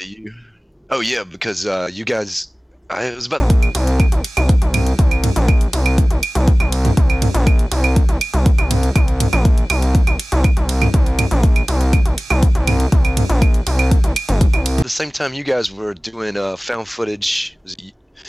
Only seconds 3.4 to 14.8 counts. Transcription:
Already playing: analog synth bass A#1
3.50 kick, closed hi-hat
3.63 closed hi-hat, claves
3.75 analog synth bass C2, closed hi-hat, ride
3.87 closed hi-hat
4.00 kick, closed hi-hat, claves
4.12 analog synth bass C2, closed hi-hat
4.24 closed hi-hat, ride
4.37 analog synth bass C2, closed hi-hat, claves
4.49 kick, closed hi-hat
4.62 analog synth bass C2, closed hi-hat
4.74 closed hi-hat, mid tom, ride, claves
4.87 closed hi-hat
4.99 analog synth bass C2, kick, closed hi-hat
5.11 closed hi-hat, claves
5.24 closed hi-hat, mid tom, ride
5.36 analog synth bass A#1, closed hi-hat
5.48 kick, closed hi-hat, claves
5.61 closed hi-hat
5.73 analog synth bass C2, closed hi-hat, ride
5.86 closed hi-hat, claves
5.98 kick, closed hi-hat
6.11 analog synth bass C2, closed hi-hat
6.23 closed hi-hat, ride, claves
6.35 analog synth bass C2, closed hi-hat
6.48 kick, closed hi-hat
6.60 analog synth bass C2, closed hi-hat, claves
6.72 closed hi-hat, ride
6.85 closed hi-hat, mid tom
6.97 analog synth bass C2, kick, closed hi-hat
7.10 closed hi-hat, claves
7.22 closed hi-hat, mid tom, ride
7.34 analog synth bass A#1, closed hi-hat
7.47 kick, closed hi-hat, claves
7.59 closed hi-hat
7.71 analog synth bass C2, closed hi-hat, ride
7.84 closed hi-hat, claves
7.96 kick, closed hi-hat
8.09 analog synth bass C2, closed hi-hat
8.21 closed hi-hat, ride, claves
8.34 analog synth bass C2, closed hi-hat
8.46 kick, closed hi-hat
8.58 analog synth bass C2, closed hi-hat, claves
8.71 closed hi-hat, mid tom, ride
8.83 closed hi-hat
8.96 analog synth bass C2, kick, closed hi-hat, claves
9.08 closed hi-hat
9.20 closed hi-hat, mid tom, ride
9.33 analog synth bass A#1, closed hi-hat, claves
9.45 kick, closed hi-hat
9.58 closed hi-hat
9.70 analog synth bass C2, closed hi-hat, ride, claves
9.82 closed hi-hat
9.95 kick, closed hi-hat
10.07 analog synth bass C2, closed hi-hat, claves
10.19 closed hi-hat, ride
10.32 analog synth bass C2, closed hi-hat
10.44 kick, closed hi-hat, claves
10.57 analog synth bass C2, closed hi-hat
10.69 closed hi-hat, ride
10.82 closed hi-hat, mid tom, claves
10.94 analog synth bass C2, kick, closed hi-hat
11.06 closed hi-hat
11.19 closed hi-hat, mid tom, ride, claves
11.31 analog synth bass A#1, closed hi-hat
11.43 kick, closed hi-hat
11.56 closed hi-hat, claves
11.68 analog synth bass C2, closed hi-hat, ride
11.81 closed hi-hat
11.93 kick, closed hi-hat, claves
12.06 analog synth bass C2, closed hi-hat
12.18 closed hi-hat, ride
12.30 analog synth bass C2, closed hi-hat, claves
12.43 kick, closed hi-hat
12.55 analog synth bass C2, closed hi-hat
12.67 closed hi-hat, mid tom, ride, claves
12.80 closed hi-hat
12.92 analog synth bass C2, kick, closed hi-hat
13.05 closed hi-hat, claves
13.17 closed hi-hat, mid tom, ride
13.29 analog synth bass A#1, closed hi-hat
13.42 kick, closed hi-hat, claves
13.54 closed hi-hat
13.67 analog synth bass C2, closed hi-hat, ride
13.79 closed hi-hat, claves
13.91 kick, closed hi-hat
14.04 analog synth bass C2, closed hi-hat
14.16 closed hi-hat, ride, claves
14.29 analog synth bass G1, closed hi-hat
14.41 kick, closed hi-hat
14.53 analog synth bass C2, closed hi-hat, claves
14.66 closed hi-hat, ride
14.78 closed hi-hat, mid tom

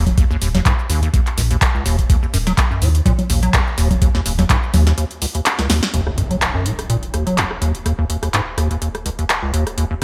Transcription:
Already playing: analog synth bass D#1
0.07 kick, closed hi-hat, low conga, cabasa
0.18 acid bass D#2, kick, closed hi-hat, cabasa
0.31 acid bass D#2, cabasa
0.42 analog synth bass D#1, acid bass D#2, open hi-hat, cabasa
0.55 acid bass D#2, snare, closed hi-hat, low conga, cabasa
0.66 acid bass G#2, kick, clap, closed hi-hat, cabasa
0.79 cabasa
0.90 acid bass D#2, analog synth bass D#2, open hi-hat, cabasa
1.03 acid bass D#2, closed hi-hat, cabasa
1.14 acid bass D#2, kick, closed hi-hat, cabasa
1.27 clap, closed hi-hat, cabasa
1.38 analog synth bass A#1, acid bass C#2, open hi-hat, cabasa
1.51 acid bass D#2, closed hi-hat, cabasa
1.62 kick, clap, closed hi-hat, cabasa
1.75 acid bass C#2, cabasa
1.86 analog synth bass D#1, acid bass D#2, open hi-hat, cabasa
1.99 kick, closed hi-hat, cabasa
2.10 acid bass D#2, kick, closed hi-hat, cabasa
2.23 acid bass D#2, cabasa
2.34 analog synth bass D#1, acid bass F#2, open hi-hat, cabasa
2.47 acid bass F#3, snare, closed hi-hat, cabasa
2.58 kick, clap, closed hi-hat, cabasa
2.71 acid bass F#2, cabasa
2.82 analog synth bass D#2, acid bass A#2, open hi-hat, cabasa
2.95 closed hi-hat, cabasa
3.06 acid bass A#2, kick, closed hi-hat, low conga, cabasa
3.19 closed hi-hat, low conga, cabasa
3.30 analog synth bass A#1, acid bass D#2, open hi-hat, cabasa
3.43 acid bass F#3, closed hi-hat, cabasa
3.54 acid bass C#2, kick, clap, closed hi-hat, cabasa
3.67 cabasa
3.78 analog synth bass D#1, acid bass D#2, open hi-hat, cabasa
3.91 kick, closed hi-hat, low conga, cabasa
4.02 acid bass D#2, kick, closed hi-hat, cabasa
4.15 acid bass D#2, snare, cabasa
4.26 analog synth bass D#1, acid bass D#2, open hi-hat, cabasa
4.39 acid bass D#2, snare, closed hi-hat, low conga, cabasa
4.50 acid bass G#2, kick, clap, closed hi-hat, cabasa
4.63 cabasa
4.74 analog synth bass D#2, acid bass D#2, open hi-hat, low conga, cabasa
4.87 acid bass D#2, snare, closed hi-hat, cabasa
4.98 acid bass D#2, closed hi-hat, cabasa
5.11 closed hi-hat, cabasa
5.22 acid bass C#2, open hi-hat, cabasa
5.35 acid bass D#2, closed hi-hat, cabasa
5.46 clap, closed hi-hat, cabasa
5.59 acid bass C#2, snare, closed hi-hat, cabasa
5.70 acid bass D#2, snare, open hi-hat, cabasa
5.83 snare, closed hi-hat, cabasa
5.94 analog synth bass D#1, acid bass D#2, closed hi-hat, impact
6.07 acid bass D#2, cross-stick
6.18 acid bass F#2, closed hi-hat
6.31 acid bass F#3, closed hi-hat
6.42 cross-stick, clap, closed hi-hat
6.55 acid bass F#2
6.66 acid bass A#2, closed hi-hat
6.79 cross-stick, closed hi-hat
6.90 acid bass A#2, closed hi-hat
7.03 closed hi-hat
7.14 acid bass D#2, cross-stick, closed hi-hat
7.27 acid bass F#3, closed hi-hat
7.38 acid bass C#2, clap, closed hi-hat
7.51 cross-stick
7.62 acid bass D#2, closed hi-hat
7.75 closed hi-hat
7.86 acid bass D#2, cross-stick, closed hi-hat
7.99 acid bass D#2
8.10 acid bass D#2, closed hi-hat
8.23 acid bass D#2, cross-stick, closed hi-hat
8.34 acid bass G#2, clap, closed hi-hat
8.57 acid bass D#2, cross-stick, closed hi-hat
8.71 closed hi-hat
8.82 acid bass D#2, closed hi-hat
8.95 cross-stick, closed hi-hat
9.06 acid bass C#2, closed hi-hat
9.19 acid bass D#2, closed hi-hat
9.30 cross-stick, clap, closed hi-hat
9.43 acid bass C#2
9.54 acid bass D#2, closed hi-hat
9.67 cross-stick, closed hi-hat
9.78 acid bass D#2, closed hi-hat
9.91 acid bass D#2

